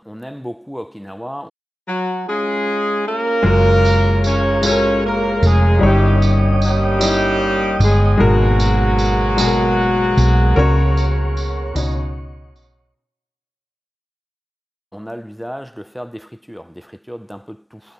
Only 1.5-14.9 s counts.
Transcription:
1.88 horn section F#3 F#4
2.28 horn section G#3 C#4 F4 G#4
3.07 horn section A#3 C#4 F4 A#4
3.43 fingered electric bass F#1, grand piano G#3 F4 F#4 A#4, tonewheel organ G#4 C#5 F5 A#5
3.85 tambourine
4.24 horn section C#4 C#5, tambourine
4.62 grand piano G#3 F4 F#4 A4, tambourine
4.66 horn section C#4 C#5
4.72 grand piano A#4
5.06 horn section A#3 A#4
5.42 fingered electric bass F1, horn section G#3 G#4, tambourine
5.79 fingered electric bass G1, grand piano G2 G3 D#4 E4, tonewheel organ C#5 D#5 G5
5.83 horn section G3 A#3 C#4 G4, grand piano C#5, tonewheel organ D#6
6.22 tambourine
6.62 horn section G3 A#3 C#4 G4, tambourine
7.00 grand piano G3 D#4 E4 D#5, tambourine
7.80 fingered electric bass G1, horn section G#3 G#4, tambourine
8.17 fingered electric bass G#1, grand piano G#2 B2 G#3 F#4 A#4, tonewheel organ G#4 F#5 G#5
8.23 horn section F#3 A#3 B3 F#4
8.60 tambourine
8.99 tambourine
9.37 grand piano B2 G#3 F#4 G#4, tambourine
9.46 grand piano A#4
10.17 fingered electric bass B1, tambourine
10.56 fingered electric bass C#2, grand piano C#3 C#4 F#4 A#4 C#5, tonewheel organ C#5 C#6
10.97 tambourine
11.37 tambourine
11.75 fingered electric bass C#2, grand piano B2 C#3 D#4 F#4 C#5, tonewheel organ C#5 D#5 C#6, tambourine
12.55 fingered electric bass B1, tambourine

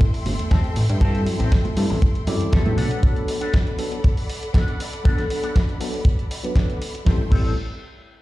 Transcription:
Already playing: string section A4 E5 G5 C6
0.01 muted clean electric guitar stroke, kick, closed hi-hat
0.14 open hi-hat
0.26 analog synth bass G1, open hi-hat, high conga
0.39 analog synth bass E2, closed hi-hat
0.50 analog synth bass E2, clean electric guitar C4 G4 A4, kick, snare, closed hi-hat
0.64 closed hi-hat
0.76 analog synth bass A1, open hi-hat
0.89 analog synth bass G2, closed hi-hat
1.00 tine electric piano G3 C4 E4 A4, clean electric guitar C4 G4 A4, kick, closed hi-hat
1.15 closed hi-hat
1.26 analog synth bass F#2, open hi-hat
1.39 analog synth bass A1, clean electric guitar C4 G4 A4, closed hi-hat
1.52 kick, snare, closed hi-hat
1.64 muted clean electric guitar stroke, closed hi-hat, high conga
1.76 analog synth bass G2, tine electric piano G3 C4 E4 A4, muted clean electric guitar stroke, open hi-hat
1.89 analog synth bass A1, muted clean electric guitar stroke, open hi-hat
2.01 muted clean electric guitar stroke, kick, closed hi-hat
2.15 closed hi-hat
2.27 analog synth bass F#2, tine electric piano G3 C4 E4 A4, clean electric guitar D5, open hi-hat
2.40 analog synth bass E2, closed hi-hat
2.51 analog synth bass E2, clean electric guitar C4 G4 A4 E5, kick, snare, closed hi-hat
2.65 analog synth bass A2, tine electric piano F#3 B3 D4 A4, closed hi-hat, high conga, low conga
2.77 analog synth bass B1, clean electric guitar B3 D4 A4 F#5, string section A4 D5 F#5 B5, open hi-hat
2.91 closed hi-hat
3.02 tine electric piano F#3 B3 D4 A4, kick, closed hi-hat
3.16 closed hi-hat
3.28 open hi-hat
3.41 clean electric guitar B3 D4 A4, closed hi-hat
3.53 kick, snare, closed hi-hat
3.66 muted clean electric guitar stroke, closed hi-hat
3.78 tine electric piano F#3 B3 D4 A4, muted clean electric guitar stroke, open hi-hat
3.91 muted clean electric guitar stroke, closed hi-hat
4.03 muted clean electric guitar stroke, kick, closed hi-hat
4.17 open hi-hat
4.29 open hi-hat
4.43 closed hi-hat
4.53 clean electric guitar B3 D4 A4, kick, snare, closed hi-hat
4.68 closed hi-hat
4.80 open hi-hat
4.93 closed hi-hat
5.04 tine electric piano F#3 B3 D4 A4, clean electric guitar B3 D4 A4, kick, closed hi-hat
5.18 snare, closed hi-hat
5.30 open hi-hat
5.43 clean electric guitar B3 D4 A4, closed hi-hat
5.56 kick, snare, closed hi-hat
5.68 muted clean electric guitar stroke, closed hi-hat
5.80 tine electric piano F#3 B3 D4 A4, muted clean electric guitar stroke, open hi-hat
5.93 muted clean electric guitar stroke, open hi-hat
6.05 muted clean electric guitar stroke, kick, closed hi-hat
6.19 closed hi-hat
6.31 open hi-hat
6.44 tine electric piano F#3 B3 D4 B4, closed hi-hat
6.55 clean electric guitar B3 D4 A4, kick, snare, closed hi-hat
6.70 closed hi-hat
6.82 open hi-hat
6.95 closed hi-hat
7.05 analog synth bass A1, tine electric piano G3 C4 E4 A4, string section A3 A4 G5 C6, clean electric guitar C4 G4 A4, kick, snare
7.31 analog synth bass A1, tine electric piano G3 C4 E4 A4, clean electric guitar C4 G4 A4, kick, crash

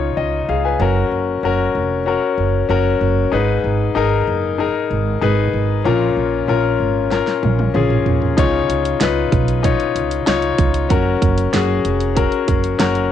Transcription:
Already playing: upright bass C#2, grand piano C#3 D#4 F4 C#5
0.17 upright bass C#2, grand piano D#5
0.49 upright bass C#2, grand piano G#4 F5
0.65 grand piano B4 G#5
0.80 upright bass F#1, grand piano C#4 F#4 A#4
1.11 upright bass F#1
1.43 upright bass F#1, grand piano C#4 F#4 A#4
1.75 upright bass F1
2.06 grand piano C#4 F#4 A#4
2.38 upright bass F#1
2.69 upright bass F#1, grand piano C#4 F#4 A#4
3.01 upright bass F#1
3.32 upright bass G#1, grand piano G#2 D#4 G#4 B4
3.64 upright bass G#1
3.95 upright bass G#1, grand piano D#4 G#4 A#4
4.27 upright bass F#1
4.58 grand piano D#4 G#4 A#4
4.90 upright bass G#1
5.21 upright bass G#1, grand piano D#4 G#4 B4
5.54 upright bass G#1
5.84 upright bass A#1, grand piano A#2 C#4 F4 A#4
6.17 upright bass A#1
6.48 upright bass A#1, grand piano C#4 F4 A#4
6.80 upright bass G#1
7.10 grand piano C#4 F4 A#4, snare
7.27 snare
7.43 upright bass A#1, high tom
7.59 high tom
7.74 upright bass A#1, grand piano C#4 F4 G#4, mid tom
7.90 mid tom
8.06 upright bass A#1, floor tom
8.22 floor tom
8.37 upright bass C#2, grand piano C#3 D#4 F4 C#5, kick, closed hi-hat
8.69 upright bass C#2, closed hi-hat
8.85 closed hi-hat
9.00 upright bass C#2, grand piano D#4 F4 B4, snare, closed hi-hat
9.32 upright bass B1, kick, closed hi-hat
9.48 closed hi-hat
9.63 grand piano D#4 F4 C#5, kick, closed hi-hat
9.80 closed hi-hat
9.95 upright bass C#2, closed hi-hat
10.11 closed hi-hat
10.26 upright bass C#2, grand piano D#4 F4 C#5, snare, closed hi-hat
10.42 closed hi-hat
10.58 upright bass C#2, kick, closed hi-hat
10.74 closed hi-hat
10.89 upright bass F#1, grand piano C#4 F#4 A#4, kick, closed hi-hat
11.22 upright bass F#1, kick, closed hi-hat
11.38 closed hi-hat
11.52 upright bass F#1, grand piano C#4 F#4 G#4, snare, closed hi-hat
11.85 upright bass F1, closed hi-hat
12.00 closed hi-hat
12.15 grand piano C#4 F#4 A#4, kick, closed hi-hat
12.32 closed hi-hat
12.48 upright bass F#1, kick, closed hi-hat
12.64 closed hi-hat
12.78 upright bass F#1, grand piano C#4 F#4 A#4, snare, closed hi-hat
12.95 closed hi-hat

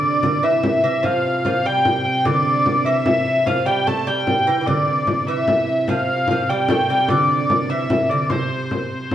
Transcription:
Already playing: viola da gamba C3, lute D3, hurdy-gurdy D5
0.23 lute D3, frame drum
0.43 lute E3, hurdy-gurdy E5
0.63 frame drum
0.84 lute E3, frame drum
1.03 lute F3, hurdy-gurdy F5, frame drum
1.24 frame drum
1.45 lute F3, frame drum
1.65 lute G3, hurdy-gurdy G5
1.85 frame drum
2.05 hurdy-gurdy G5, frame drum
2.25 lute D3, hurdy-gurdy D5, frame drum
2.46 frame drum
2.66 frame drum
2.85 lute E3, hurdy-gurdy E5
3.06 frame drum
3.26 frame drum
3.46 lute F3, hurdy-gurdy F5, frame drum
3.66 lute G3, hurdy-gurdy G5, frame drum
3.87 lute A3, hurdy-gurdy A5, frame drum
4.07 lute G3, hurdy-gurdy G5, frame drum
4.27 frame drum
4.47 lute E3
4.61 lute E3
4.66 viola da gamba C3, lute D3, hurdy-gurdy D5, frame drum
4.87 frame drum
5.07 frame drum
5.27 lute E3, hurdy-gurdy E5
5.48 frame drum
5.68 frame drum
5.88 lute F3, hurdy-gurdy F5, frame drum
6.08 frame drum
6.28 lute F3, frame drum
6.49 lute G3, hurdy-gurdy G5
6.68 lute A3, frame drum
6.89 lute G3, hurdy-gurdy G5, frame drum
7.08 lute D3, hurdy-gurdy D5, frame drum
7.29 frame drum
7.50 frame drum
7.70 lute E3, hurdy-gurdy E5
7.90 frame drum
8.10 lute D3, hurdy-gurdy D5, frame drum
8.29 lute C3, hurdy-gurdy C5, frame drum
8.71 frame drum
8.92 frame drum
9.11 frame drum

